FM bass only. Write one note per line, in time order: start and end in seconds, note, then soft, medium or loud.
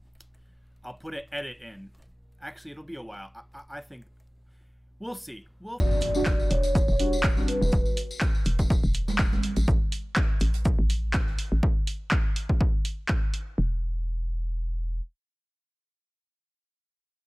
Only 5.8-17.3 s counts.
6.51 6.84 E1 medium
6.88 7.45 E1 loud
7.61 7.70 E1 medium
7.73 7.83 E1 loud
8.46 8.79 E1 medium
8.84 9.40 E1 loud
9.57 9.66 A1 medium
9.68 9.78 A1 loud
10.41 10.74 A1 medium
10.79 11.35 A1 loud
11.52 11.61 A1 medium
13.58 15.00 E1 medium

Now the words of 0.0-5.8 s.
I'll put an edit in. Actually, it'll be a while. I, I, I think we'll see. We'll